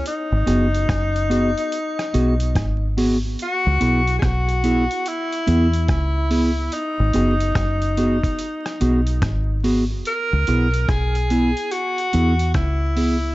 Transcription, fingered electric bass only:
X:1
M:4/4
L:1/16
Q:"Swing 16ths" 1/4=72
K:C#dor
V:1 name="Fingered electric bass" clef=bass
z G,,, F,,,2 F,,,3 z3 B,,,2 G,,,4 | z C,, B,,,2 B,,,3 z3 E,,2 C,,4 | z G,,, F,,,2 F,,,3 z3 B,,,2 G,,,4 | z C,, B,,,2 B,,,3 z3 E,,2 C,,4 |]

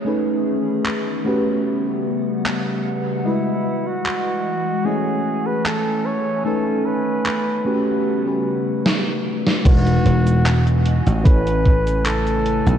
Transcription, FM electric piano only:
X:1
M:4/4
L:1/8
Q:1/4=75
K:E
V:1 name="FM electric piano"
[A,CDGB]3 [A,CF=GB]4- [A,CFGB] | [G,EFBd]4 [A,CEc]4 | [A,CDAB]3 [A,CF=GB]3 z2 | [G,DEFB]4 [A,CEAc]4 |]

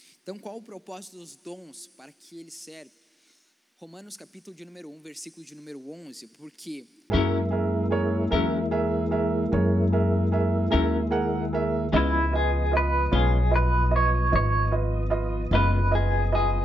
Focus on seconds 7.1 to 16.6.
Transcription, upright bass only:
X:1
M:12/8
L:1/8
Q:3/8=50
K:Gb
V:1 name="Upright bass" clef=bass
G,,3 _F,,3 G,,3 E,,3 | D,,3 C,,3 A,,,3 G,,,3 |]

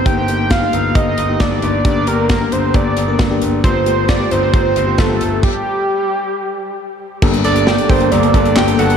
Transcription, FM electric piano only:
X:1
M:4/4
L:1/16
Q:1/4=134
K:Gm
V:1 name="FM electric piano"
[B,EG]2 [B,EG]2 z [B,EG]2 z [B,EG]2 z [B,EG]2 [B,EG]2 z | [B,DG]2 [B,DG]2 z [B,DG]2 z [B,DG]2 z [B,DB]2 [B,DG]2 z | [A,FG]2 [A,FG]2 z [A,FG]2 z [A,FG]2 z [A,FG]2 [A,FG]2 z | z16 |
[B,DGA]3 z [B,DGA]2 [B,DGA]3 z [B,DGA]2 z [B,DGA]2 z |]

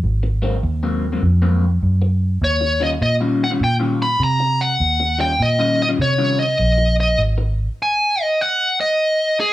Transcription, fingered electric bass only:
X:1
M:4/4
L:1/8
Q:"Swing" 1/4=101
K:Abmix
V:1 name="Fingered electric bass" clef=bass
A,,,2 E,,2 F,,2 G,,2 | E,,2 B,,2 B,,2 C,2 | E,,2 B,,2 C,2 B,,,2 | A,,,2 z6 |]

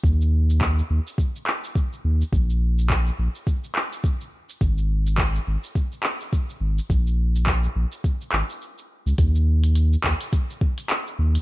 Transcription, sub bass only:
X:1
M:4/4
L:1/16
Q:"Swing 16ths" 1/4=105
K:Abmix
V:1 name="Sub bass" clef=bass
E,,4- E,, z E,, z6 z E,, z | B,,,4- B,,, z B,,, z8 z | A,,,4- A,,, z A,,, z6 z A,,, z | B,,,4- B,,, z B,,, z3 A,,, z4 D,, |
E,,4- E,, z E,, z6 z E,, z |]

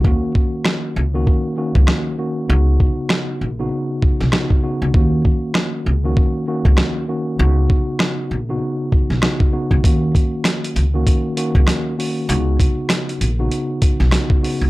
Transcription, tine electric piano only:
X:1
M:4/4
L:1/16
Q:"Swing 16ths" 1/4=98
K:Ebm
V:1 name="Tine electric piano"
[E,B,DG]6 z [E,B,DG]3 [E,B,DG]4 [E,B,DG]2 | [D,CEG]6 z [D,CEG]4- [D,CEG] [D,CEG]2 [D,CEG]2 | [E,B,DG]6 z [E,B,DG]3 [E,B,DG]4 [E,B,DG]2 | [D,CEG]6 z [D,CEG]4- [D,CEG] [D,CEG]2 [D,CEG]2 |
[E,B,DG]6 z [E,B,DG]3 [E,B,DG]4 [E,B,DG]2 | [D,CEG]6 z [D,CEG]4- [D,CEG] [D,CEG]2 [D,CEG]2 |]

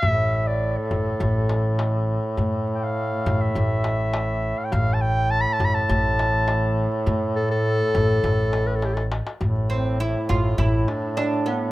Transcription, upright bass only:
X:1
M:4/4
L:1/8
Q:1/4=102
K:none
V:1 name="Upright bass" clef=bass
A,,,3 A,,, A,,,4 | A,,3 A,,, A,,,4 | A,,,3 A,,, A,,,4 | A,,3 A,,, A,,,4 |
A,,,3 A,,, A,,, z3 |]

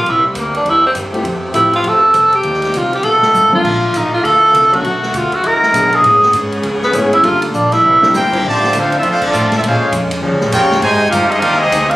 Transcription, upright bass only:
X:1
M:4/4
L:1/8
Q:"Swing" 1/4=201
K:F
V:1 name="Upright bass" clef=bass
C,,2 D,,2 E,,2 G,,2 | F,,2 A,,2 F,,2 C,,2 | _E,,2 C,,2 =B,,, z _A,,,2 | B,,,2 A,,, z D,,2 C,,2 |
=B,,,2 D,, z E,,2 =B,,2 | A,,2 ^G,,2 ^C,,2 ^G,,,2 | G,,,2 B,,,2 C,,2 G,,,2 | A,,,2 D,,2 F,,2 A,,2 |
B,, z F,,2 (3_E,, _D,, B,,, F,, z | _A,,2 G,,2 _E,,2 D,,2 |]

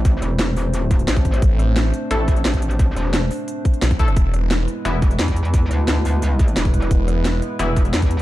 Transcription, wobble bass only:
X:1
M:4/4
L:1/8
Q:1/4=175
K:Am
V:1 name="Wobble bass" clef=bass
A,,, E,,,4- E,,, A,,,2 | z4 A,,,2 A,,,2- | A,,, E,,,2 z4 z | z4 E,,,2 E,,2- |
E,, D,,4- D,, E,,,2 | z4 E,,,2 E,,2 |]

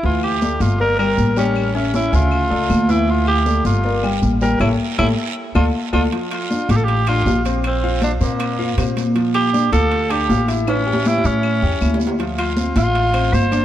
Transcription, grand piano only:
X:1
M:4/4
L:1/8
Q:1/4=158
K:Dm
V:1 name="Grand piano"
[E,Ee]2 [A,Ad]2 [B,Bd] [G,Gg]2 [G,Gg]- | [G,Gg] [^C^ce] [Cce] [^C,Ce]2 [A,Ad]2 [E,Ee] | [E,Ee]2 [A,Ad]2 [B,Bd] [G,Gg]2 [G,Gg] | [GA^c] z [GAc] z2 [FAd] z [FAd] |
[F,F]2 [Dd] [Ff]2 [Dd] [Ff] [Cc]- | [Cc] [Ff]2 [Cc]2 [Ff] [Cc]2 | [F,F]2 [Dd] [Ff]2 [Dd] [Ff] [Ee]- | [Ee] [Gg]2 [Ee]2 [Gg] [Ee]2 |
[F,F]2 [Cc] [Ff]2 [Cc] [Ff] [Dd] |]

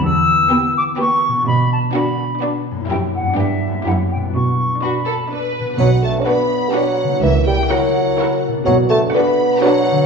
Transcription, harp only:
X:1
M:3/4
L:1/8
Q:1/4=125
K:Bm
V:1 name="Harp"
[E,B,G]6 | [B,,B,DF]6 | [F,,^A,EG]2 [G,,B,DG]2 [F,,A,EG]2 | [B,,B,DF]6 |
[B,,B,DF]6 | [C,^A,EF]6 | [B,,B,DF]6 |]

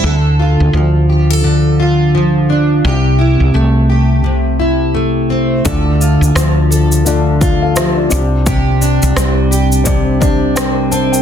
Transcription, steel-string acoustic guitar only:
X:1
M:4/4
L:1/16
Q:"Swing 16ths" 1/4=86
K:Dm
V:1 name="Steel-string acoustic guitar"
[D,A]2 F2 F,2 G A D,2 F2 F,2 D2 | [C,G]2 E2 A,2 G2 C,2 E2 A,2 C2 | [D,A]2 F2 F,2 A2 D,2 F2 F,2 z2 | [C,G]2 D2 G,2 G2 C,2 D2 G,2 C2 |]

